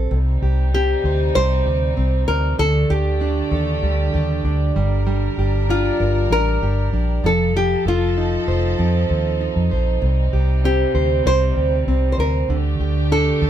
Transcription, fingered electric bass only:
0.11 C2
0.42 C2
1.04 D2
1.35 C2
1.66 D2
1.97 C2
2.28 D2
2.59 D2
2.90 D2
3.51 D#2
3.83 D2
4.14 D#2
4.45 D2
4.76 G1
5.38 G1
6.00 G1
6.30 A1
6.62 G1
6.92 A#1
7.23 F1
7.86 F1
8.48 F1
8.79 F2
9.10 D#2
9.56 F2
9.71 A#1
10.02 C2
10.33 C2
10.94 D2
11.25 C2
11.56 D2
11.87 C2
12.18 D2
12.49 D2
12.79 D2
13.41 D#2

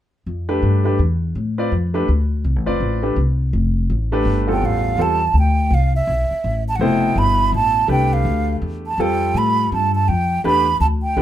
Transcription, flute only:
4.52 G5
4.65 F5
5.02 A5
5.39 G5
5.74 F5
5.96 E5
6.69 A5
6.76 F#5
6.83 G5
7.18 B5
7.55 A5
7.91 G5
8.13 F5
8.87 A5
9.01 G5
9.38 B5
9.74 A5
9.95 A5
10.08 G5
10.46 B5
10.81 A5
11.03 G5

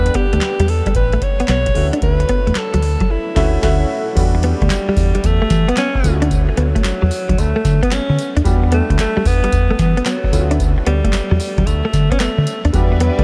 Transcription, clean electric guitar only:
0.06 muted clean electric guitar stroke
0.15 B3
0.33 A3
0.60 G3
0.69 muted clean electric guitar stroke
0.87 G3
1.13 A3
1.22 muted clean electric guitar stroke
1.40 B3
1.49 B3
1.67 muted clean electric guitar stroke
1.93 D4
2.20 muted clean electric guitar stroke
2.29 B3
2.47 A3
2.74 F#3
2.83 muted clean electric guitar stroke
3.01 F#3
4.35 muted clean electric guitar stroke
4.44 B3
4.62 A3
4.89 G3
4.98 muted clean electric guitar stroke
5.15 G3
5.42 A3
5.51 muted clean electric guitar stroke
5.68 B3
5.78 B3
5.95 muted clean electric guitar stroke
6.22 D4
6.49 muted clean electric guitar stroke
6.58 B3
6.75 A3
7.02 F#3
7.11 muted clean electric guitar stroke
7.29 F#3
7.56 A3
7.65 muted clean electric guitar stroke
7.83 B3
7.92 B3
8.10 muted clean electric guitar stroke
8.37 D4
8.64 muted clean electric guitar stroke
8.72 B3
8.90 A3
9.17 G3
9.26 muted clean electric guitar stroke
9.44 G3
9.71 A3
9.80 muted clean electric guitar stroke
9.97 B3
10.06 B3
10.25 muted clean electric guitar stroke
10.51 D4
10.78 muted clean electric guitar stroke
10.87 B3
11.04 A3
11.31 F#3
11.40 muted clean electric guitar stroke
11.58 F#3
11.85 A3
11.94 muted clean electric guitar stroke
12.12 B3
12.20 B3
12.39 muted clean electric guitar stroke
12.65 D4
12.92 muted clean electric guitar stroke
13.01 B3
13.19 A3

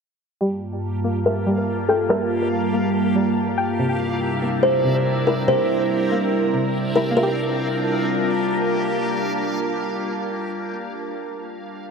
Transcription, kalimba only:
1.26 A#4
1.89 A4
2.10 A#4
4.63 C5
5.27 A#4
5.48 C5
6.96 A#4
7.17 A#4

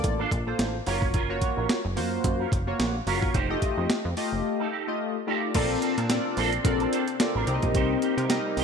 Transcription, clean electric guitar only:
0.04 muted clean electric guitar stroke
0.19 D4 F4 A4
0.31 muted clean electric guitar stroke
0.47 muted clean electric guitar stroke
0.74 muted clean electric guitar stroke
0.86 C#4 F4 A#4
1.02 muted clean electric guitar stroke
1.14 C#4 F4 A#4
1.29 muted clean electric guitar stroke
1.42 muted clean electric guitar stroke
1.57 C#4 F4 A#4
1.69 muted clean electric guitar stroke
1.84 muted clean electric guitar stroke
2.12 muted clean electric guitar stroke
2.24 muted clean electric guitar stroke
2.39 C#4 F4 A#4
2.52 muted clean electric guitar stroke
2.67 muted clean electric guitar stroke
2.79 muted clean electric guitar stroke
2.94 muted clean electric guitar stroke
3.06 C#4 F4 A#4
3.22 C#4 F4 A#4
3.34 D#4 G4 C5
3.50 muted clean electric guitar stroke
3.62 muted clean electric guitar stroke
3.77 D#4 G4 C5
3.89 muted clean electric guitar stroke
4.04 muted clean electric guitar stroke
4.32 muted clean electric guitar stroke
4.44 muted clean electric guitar stroke
4.59 D#4 G4 A4
4.72 D#4 G4 A4
4.88 muted clean electric guitar stroke
5.15 muted clean electric guitar stroke
5.27 D#4 G4 A4
5.42 muted clean electric guitar stroke
5.54 C4 D4 A4
5.82 C4 D4 A4
5.97 C4 D4 A4
6.25 muted clean electric guitar stroke
6.37 C4 D4 A4
6.53 muted clean electric guitar stroke
6.65 muted clean electric guitar stroke
6.80 C4 D4 A4
6.92 C4 D4 A4
7.08 muted clean electric guitar stroke
7.20 muted clean electric guitar stroke
7.35 C4 D4 A#4
7.47 muted clean electric guitar stroke
7.62 muted clean electric guitar stroke
7.74 D#4 G4 C5
8.02 D#4 G4 C5
8.18 D#4 G4 A#4
8.45 muted clean electric guitar stroke
8.57 D#4 G4 C5

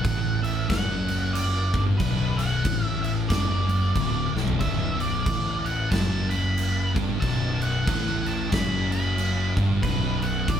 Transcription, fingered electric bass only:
0.04 A1
0.70 F#1
1.74 G1
2.00 B0
2.65 A1
3.30 F#1
3.96 D1
4.33 B0
4.61 B0
5.26 A1
5.92 F#1
6.96 G1
7.22 B0
7.87 A1
8.52 F#1
9.56 G1
9.83 B0
10.48 A1

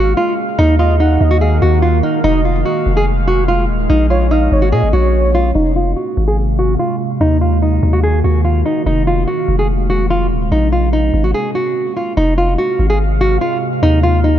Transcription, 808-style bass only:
Already playing: G#1
0.59 D#2
1.21 D#2
1.62 D#2
2.24 F1
2.86 F1
3.69 D#1
3.90 A#1
4.52 G#1
4.72 A#2
4.83 G#1
4.93 A#1
5.55 F1
6.17 G#1
7.21 D#2
7.83 D#2
8.24 D#2
8.86 F1
9.48 F1
10.31 D#1
10.52 A#1
11.14 G#1
12.17 F1
12.79 G#1
13.83 D#2

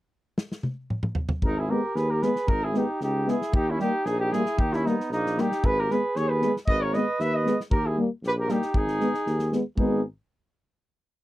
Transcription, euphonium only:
1.70 G#3
2.22 G#3
2.74 G#3
3.26 G#3
3.79 G3
4.33 G3
4.86 G3
5.39 G3
5.91 G#3
6.43 G#3
6.96 G#3
7.47 G#3
7.97 G3
8.49 G3
9.00 G#3
9.52 G#3
9.78 G#3

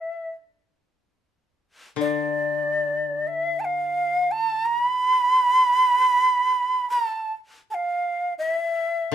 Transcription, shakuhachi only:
Already playing: E5
2.01 D5
3.27 E5
3.60 A5
3.65 F5
4.31 A5
4.66 A#5
4.83 B5
6.90 A#5
7.07 A5
7.71 F5 A5
8.39 E5

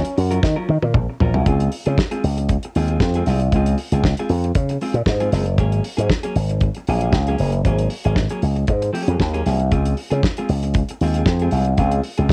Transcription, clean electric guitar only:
0.05 muted clean electric guitar stroke
0.17 muted clean electric guitar stroke
0.31 F#3 C#4 F4 A#4
0.44 muted clean electric guitar stroke
0.56 F#3 C#4 F4 A#4
0.69 muted clean electric guitar stroke
0.83 muted clean electric guitar stroke
0.96 muted clean electric guitar stroke
1.10 muted clean electric guitar stroke
1.21 F#3 C#4 F4 A#4
1.35 F#3 C#4 F4 A#4
1.47 G#3 C4 F4 G#4
1.72 muted clean electric guitar stroke
1.86 G#3 C4 F4 G#4
2.11 G#3 C4 F4 G#4
2.24 muted clean electric guitar stroke
2.37 muted clean electric guitar stroke
2.50 muted clean electric guitar stroke
2.65 muted clean electric guitar stroke
2.76 G#3 C4 F4 G#4
2.90 G#3 C4 F4 G#4
3.03 muted clean electric guitar stroke
3.16 G#3 C4 F4 G#4
3.28 G#3 C4 F4 G#4
3.42 muted clean electric guitar stroke
3.55 G#3 C4 F4 G#4
3.79 muted clean electric guitar stroke
3.93 G#3 C4 F4 G#4
4.19 G#3 C4 F4 G#4
4.31 muted clean electric guitar stroke
4.45 muted clean electric guitar stroke
4.56 muted clean electric guitar stroke
4.70 muted clean electric guitar stroke
4.82 G#3 C4 F4 G#4
4.95 muted clean electric guitar stroke
5.07 muted clean electric guitar stroke
5.20 G#3 C4 F4 G#4
5.33 G#3 C4 F4 G#4
5.46 muted clean electric guitar stroke
5.59 F#3 A#3 C#4 G#4
5.84 muted clean electric guitar stroke
5.97 F#3 A#3 C#4 G#4
6.23 F#3 A#3 C#4 G#4
6.36 muted clean electric guitar stroke
6.51 muted clean electric guitar stroke
6.63 muted clean electric guitar stroke
6.77 muted clean electric guitar stroke
6.88 F#3 A#3 C#4 G#4
7.03 F#3 A#3 C#4 G#4
7.15 muted clean electric guitar stroke
7.28 F#3 A#3 C#4 G#4
7.41 F#3 A#3 C#4 G#4
7.54 muted clean electric guitar stroke
7.66 F#3 A#3 C#4 G#4
7.91 muted clean electric guitar stroke
8.05 F#3 A#3 C#4 G#4
8.17 muted clean electric guitar stroke
8.31 F#3 A#3 C#4 G#4
8.43 muted clean electric guitar stroke
8.56 muted clean electric guitar stroke
8.69 muted clean electric guitar stroke
8.82 muted clean electric guitar stroke
8.93 F#3 A#3 C#4 G#4
9.08 F#3 A#3 C#4 G#4
9.19 muted clean electric guitar stroke
9.34 F#3 A#3 C#4 G#4
9.45 F#3 A#3 C#4 G#4
9.60 muted clean electric guitar stroke
9.72 G#3 C4 F4 G#4
9.97 muted clean electric guitar stroke
10.10 G#3 C4 F4 G#4
10.38 G#3 C4 F4 G#4
10.63 muted clean electric guitar stroke
10.76 muted clean electric guitar stroke
10.90 muted clean electric guitar stroke
11.03 G#3 C4 F4 G#4
11.17 G#3 C4 F4 G#4
11.42 G#3 C4 F4 G#4
11.53 G#3 C4 F4 G#4
11.67 muted clean electric guitar stroke
11.78 G#3 C4 F4 G#4
12.05 muted clean electric guitar stroke
12.18 G#3 C4 F4 G#4

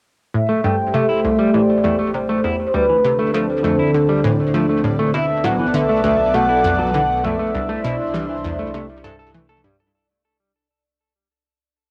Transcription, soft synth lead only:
0.34 E5
0.64 G5
0.95 E5
1.55 D5
2.14 C5
2.67 C5
2.74 B4
3.34 A4
5.15 E5
5.44 F#5
5.75 E5
6.04 E5
6.34 F#5
6.94 F#5
7.24 E5

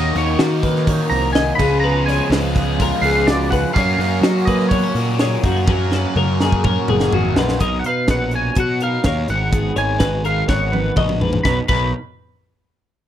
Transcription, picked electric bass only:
Already playing: D#2
0.15 D#2
0.39 D#3
1.11 C2
1.58 C#2
2.30 C#2
3.02 C#2
3.76 F#2
3.98 F#2
4.21 F#3
4.95 A#2
5.43 F#2
6.16 F#2
6.89 F#1
7.11 G#1
7.36 A#1
7.61 B1
8.08 A#1
8.56 B2
9.05 D#2
9.29 G#1
9.76 G#1
10.00 G#1
10.48 G#1
10.96 A#1
11.45 B1
11.69 B1

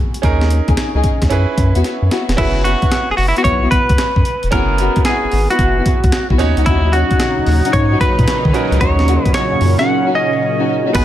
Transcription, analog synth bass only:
0.23 D#2
0.68 D#2
0.95 C#2
1.22 D#2
1.31 F#2
1.58 F#2
1.76 E2
2.02 F#2
2.29 E1
2.38 F#1
3.10 F#1
3.18 F#1
3.45 B1
3.90 C#2
4.16 F#2
4.44 E1
4.52 F#1
5.24 G#1
5.33 G#1
5.59 F#1
6.04 C#2
6.30 B1
6.40 D#2
6.57 C#2
6.67 D#2
7.38 D#2
7.47 D#2
7.73 G#2
8.19 A#2
8.45 D#3
8.72 C#2
8.81 D#2
9.53 F#2
9.61 F#2
10.95 G#1

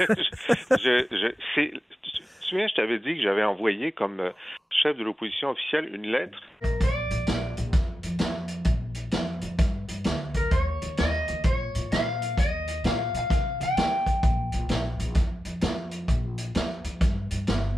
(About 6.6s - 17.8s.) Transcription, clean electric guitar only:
Already playing: A#4
6.84 D5
10.37 A#4
10.52 C#5
10.99 D#5
11.46 C#5
11.92 F5
12.39 D#5
12.86 F5
13.17 F5
13.63 G5

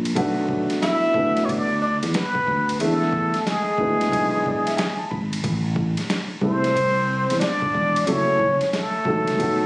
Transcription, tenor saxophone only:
0.82 E4
1.44 C#4
1.48 D4
1.82 D4
2.15 B3
2.80 A3
3.46 G#3
6.42 C4
7.39 D4
8.05 C#4
8.72 A3

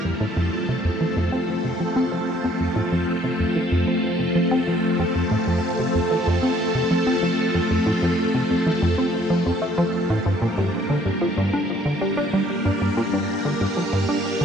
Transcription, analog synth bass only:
0.04 F2
0.20 A2
0.36 F2
0.68 C3
0.84 F2
1.00 E3
1.16 F2
1.32 C4
1.64 C3
1.80 F3
1.96 C4
2.12 F3
2.44 F2
2.60 F2
2.76 A2
2.92 F2
3.24 C3
3.40 F2
3.56 E3
3.72 F2
3.88 C4
4.19 C3
4.35 F3
4.51 C4
4.67 F3
4.99 F2
5.15 F2
5.31 A2
5.47 F2
5.79 C3
5.95 F2
6.11 E3
6.27 F2
6.43 C4
6.75 C3
6.91 F3
7.07 C4
7.23 F3
7.54 F2
7.70 F2
7.86 A2
8.02 F2
8.34 C3
8.50 F2
8.66 E3
8.82 F2
8.98 C4
9.30 F3
9.46 F2
9.62 A3
9.78 F3
10.10 A2
10.26 G2
10.42 A#2
10.58 G2
10.90 D3
11.05 G2
11.21 F3
11.37 G2
11.53 D4
11.85 D3
12.01 G3
12.17 D4
12.33 G3
12.65 G2
12.81 G2
12.97 A#2
13.13 G2
13.45 D3
13.61 G2
13.77 F3
13.93 G2
14.09 D4
14.41 D3

